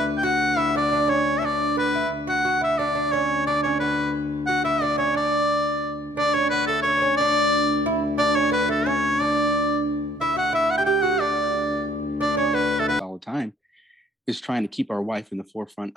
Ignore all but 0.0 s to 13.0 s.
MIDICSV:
0, 0, Header, 1, 4, 480
1, 0, Start_track
1, 0, Key_signature, 2, "major"
1, 0, Tempo, 339559
1, 92, Time_signature, 3, 2, 24, 8
1, 8251, Tempo, 335196
1, 18500, End_track
2, 0, Start_track
2, 0, Title_t, "Shawm"
2, 0, Program_c, 0, 111
2, 248, Note_on_c, 0, 79, 88
2, 341, Note_on_c, 0, 78, 113
2, 362, Note_off_c, 0, 79, 0
2, 824, Note_on_c, 0, 76, 98
2, 845, Note_off_c, 0, 78, 0
2, 1060, Note_off_c, 0, 76, 0
2, 1083, Note_on_c, 0, 74, 93
2, 1550, Note_on_c, 0, 73, 97
2, 1571, Note_off_c, 0, 74, 0
2, 1952, Note_on_c, 0, 76, 70
2, 1974, Note_off_c, 0, 73, 0
2, 2047, Note_on_c, 0, 74, 88
2, 2068, Note_off_c, 0, 76, 0
2, 2507, Note_off_c, 0, 74, 0
2, 2516, Note_on_c, 0, 71, 85
2, 2956, Note_off_c, 0, 71, 0
2, 3233, Note_on_c, 0, 78, 98
2, 3675, Note_off_c, 0, 78, 0
2, 3723, Note_on_c, 0, 76, 81
2, 3931, Note_on_c, 0, 74, 83
2, 3952, Note_off_c, 0, 76, 0
2, 4408, Note_on_c, 0, 73, 91
2, 4429, Note_off_c, 0, 74, 0
2, 4894, Note_off_c, 0, 73, 0
2, 4901, Note_on_c, 0, 74, 90
2, 5124, Note_off_c, 0, 74, 0
2, 5131, Note_on_c, 0, 73, 76
2, 5358, Note_off_c, 0, 73, 0
2, 5365, Note_on_c, 0, 71, 77
2, 5818, Note_off_c, 0, 71, 0
2, 6308, Note_on_c, 0, 78, 104
2, 6544, Note_off_c, 0, 78, 0
2, 6561, Note_on_c, 0, 76, 90
2, 6811, Note_on_c, 0, 74, 92
2, 6832, Note_off_c, 0, 76, 0
2, 7029, Note_off_c, 0, 74, 0
2, 7038, Note_on_c, 0, 73, 90
2, 7268, Note_off_c, 0, 73, 0
2, 7304, Note_on_c, 0, 74, 93
2, 8438, Note_off_c, 0, 74, 0
2, 8726, Note_on_c, 0, 74, 113
2, 8970, Note_on_c, 0, 73, 101
2, 8992, Note_off_c, 0, 74, 0
2, 9188, Note_off_c, 0, 73, 0
2, 9196, Note_on_c, 0, 71, 94
2, 9430, Note_off_c, 0, 71, 0
2, 9436, Note_on_c, 0, 69, 83
2, 9651, Note_off_c, 0, 69, 0
2, 9660, Note_on_c, 0, 73, 101
2, 10126, Note_off_c, 0, 73, 0
2, 10156, Note_on_c, 0, 74, 119
2, 11315, Note_off_c, 0, 74, 0
2, 11612, Note_on_c, 0, 74, 107
2, 11857, Note_on_c, 0, 73, 98
2, 11878, Note_off_c, 0, 74, 0
2, 12093, Note_off_c, 0, 73, 0
2, 12102, Note_on_c, 0, 71, 94
2, 12327, Note_off_c, 0, 71, 0
2, 12354, Note_on_c, 0, 69, 83
2, 12600, Note_on_c, 0, 73, 100
2, 12621, Note_off_c, 0, 69, 0
2, 13083, Note_on_c, 0, 74, 99
2, 13105, Note_off_c, 0, 73, 0
2, 13929, Note_off_c, 0, 74, 0
2, 14506, Note_on_c, 0, 76, 96
2, 14729, Note_off_c, 0, 76, 0
2, 14754, Note_on_c, 0, 78, 99
2, 14973, Note_off_c, 0, 78, 0
2, 14991, Note_on_c, 0, 76, 94
2, 15220, Note_on_c, 0, 78, 96
2, 15242, Note_off_c, 0, 76, 0
2, 15313, Note_off_c, 0, 78, 0
2, 15322, Note_on_c, 0, 79, 105
2, 15381, Note_off_c, 0, 79, 0
2, 15428, Note_on_c, 0, 79, 103
2, 15668, Note_on_c, 0, 78, 100
2, 15690, Note_off_c, 0, 79, 0
2, 15923, Note_on_c, 0, 74, 85
2, 15944, Note_off_c, 0, 78, 0
2, 16888, Note_off_c, 0, 74, 0
2, 17378, Note_on_c, 0, 74, 93
2, 17598, Note_off_c, 0, 74, 0
2, 17608, Note_on_c, 0, 73, 86
2, 17855, Note_on_c, 0, 71, 91
2, 17877, Note_off_c, 0, 73, 0
2, 18211, Note_on_c, 0, 69, 87
2, 18233, Note_off_c, 0, 71, 0
2, 18329, Note_off_c, 0, 69, 0
2, 18336, Note_on_c, 0, 71, 87
2, 18500, Note_off_c, 0, 71, 0
2, 18500, End_track
3, 0, Start_track
3, 0, Title_t, "Lute"
3, 0, Program_c, 1, 24
3, 327, Note_on_c, 1, 66, 94
3, 794, Note_off_c, 1, 66, 0
3, 800, Note_on_c, 1, 64, 80
3, 1056, Note_off_c, 1, 64, 0
3, 1070, Note_on_c, 1, 62, 87
3, 1291, Note_off_c, 1, 62, 0
3, 1308, Note_on_c, 1, 62, 77
3, 1521, Note_on_c, 1, 61, 84
3, 1550, Note_off_c, 1, 62, 0
3, 2006, Note_on_c, 1, 62, 80
3, 2026, Note_off_c, 1, 61, 0
3, 2503, Note_on_c, 1, 59, 77
3, 2508, Note_off_c, 1, 62, 0
3, 2749, Note_off_c, 1, 59, 0
3, 2756, Note_on_c, 1, 64, 73
3, 2973, Note_off_c, 1, 64, 0
3, 3213, Note_on_c, 1, 66, 81
3, 3441, Note_off_c, 1, 66, 0
3, 3461, Note_on_c, 1, 66, 87
3, 3687, Note_off_c, 1, 66, 0
3, 3692, Note_on_c, 1, 64, 74
3, 3939, Note_off_c, 1, 64, 0
3, 3945, Note_on_c, 1, 62, 80
3, 4156, Note_off_c, 1, 62, 0
3, 4173, Note_on_c, 1, 62, 70
3, 4425, Note_off_c, 1, 62, 0
3, 4427, Note_on_c, 1, 61, 82
3, 4907, Note_on_c, 1, 62, 82
3, 4918, Note_off_c, 1, 61, 0
3, 5151, Note_off_c, 1, 62, 0
3, 5162, Note_on_c, 1, 61, 73
3, 5385, Note_off_c, 1, 61, 0
3, 5391, Note_on_c, 1, 59, 63
3, 5832, Note_off_c, 1, 59, 0
3, 6346, Note_on_c, 1, 66, 88
3, 6565, Note_off_c, 1, 66, 0
3, 6571, Note_on_c, 1, 64, 83
3, 6804, Note_off_c, 1, 64, 0
3, 6809, Note_on_c, 1, 62, 82
3, 7037, Note_on_c, 1, 61, 69
3, 7059, Note_off_c, 1, 62, 0
3, 7271, Note_on_c, 1, 62, 74
3, 7292, Note_off_c, 1, 61, 0
3, 8422, Note_off_c, 1, 62, 0
3, 8730, Note_on_c, 1, 62, 82
3, 8970, Note_on_c, 1, 61, 81
3, 8980, Note_off_c, 1, 62, 0
3, 9220, Note_off_c, 1, 61, 0
3, 9226, Note_on_c, 1, 59, 79
3, 9456, Note_off_c, 1, 59, 0
3, 9462, Note_on_c, 1, 57, 67
3, 9689, Note_off_c, 1, 57, 0
3, 9695, Note_on_c, 1, 61, 81
3, 9878, Note_on_c, 1, 62, 61
3, 9883, Note_off_c, 1, 61, 0
3, 9939, Note_off_c, 1, 62, 0
3, 9945, Note_on_c, 1, 61, 78
3, 10190, Note_off_c, 1, 61, 0
3, 10209, Note_on_c, 1, 62, 90
3, 11142, Note_off_c, 1, 62, 0
3, 11147, Note_on_c, 1, 64, 99
3, 11369, Note_off_c, 1, 64, 0
3, 11607, Note_on_c, 1, 62, 97
3, 11864, Note_off_c, 1, 62, 0
3, 11864, Note_on_c, 1, 61, 80
3, 12081, Note_off_c, 1, 61, 0
3, 12086, Note_on_c, 1, 59, 88
3, 12324, Note_off_c, 1, 59, 0
3, 12330, Note_on_c, 1, 57, 77
3, 12575, Note_off_c, 1, 57, 0
3, 12580, Note_on_c, 1, 61, 88
3, 13063, Note_on_c, 1, 62, 80
3, 13078, Note_off_c, 1, 61, 0
3, 13862, Note_off_c, 1, 62, 0
3, 14517, Note_on_c, 1, 64, 90
3, 14731, Note_off_c, 1, 64, 0
3, 14736, Note_on_c, 1, 66, 84
3, 14965, Note_off_c, 1, 66, 0
3, 14970, Note_on_c, 1, 64, 85
3, 15341, Note_on_c, 1, 67, 82
3, 15347, Note_off_c, 1, 64, 0
3, 15436, Note_off_c, 1, 67, 0
3, 15453, Note_on_c, 1, 67, 93
3, 15687, Note_on_c, 1, 66, 82
3, 15705, Note_off_c, 1, 67, 0
3, 15931, Note_off_c, 1, 66, 0
3, 15937, Note_on_c, 1, 62, 72
3, 16838, Note_off_c, 1, 62, 0
3, 17371, Note_on_c, 1, 62, 87
3, 17605, Note_on_c, 1, 61, 77
3, 17619, Note_off_c, 1, 62, 0
3, 17834, Note_off_c, 1, 61, 0
3, 17840, Note_on_c, 1, 59, 74
3, 18211, Note_off_c, 1, 59, 0
3, 18217, Note_on_c, 1, 57, 71
3, 18335, Note_off_c, 1, 57, 0
3, 18346, Note_on_c, 1, 59, 79
3, 18500, Note_off_c, 1, 59, 0
3, 18500, End_track
4, 0, Start_track
4, 0, Title_t, "Viola da gamba"
4, 0, Program_c, 2, 42
4, 0, Note_on_c, 2, 38, 78
4, 2980, Note_off_c, 2, 38, 0
4, 2989, Note_on_c, 2, 38, 74
4, 8714, Note_off_c, 2, 38, 0
4, 8723, Note_on_c, 2, 38, 79
4, 14505, Note_off_c, 2, 38, 0
4, 14513, Note_on_c, 2, 38, 75
4, 18500, Note_off_c, 2, 38, 0
4, 18500, End_track
0, 0, End_of_file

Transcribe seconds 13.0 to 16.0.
all the time is trying to keep our wife in the forefront